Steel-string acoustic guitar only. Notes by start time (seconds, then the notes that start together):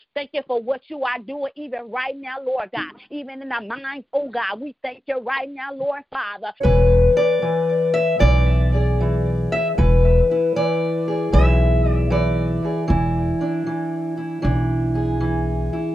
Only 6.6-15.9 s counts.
6.63 E3 B4
7.17 D5
7.42 E3
7.94 E5
8.19 E3 D5
8.74 G#4
9.01 E3
9.52 E5
9.78 E3 B4
10.31 E4
10.56 E3 D5
11.08 G#4
11.32 E3 E5
11.91 D5
12.10 E3 D5
12.65 G#4
12.88 E3 E4
13.41 D4
13.67 E3
14.17 E4
14.42 E3 D4
14.95 G#4
15.20 E3
15.73 E4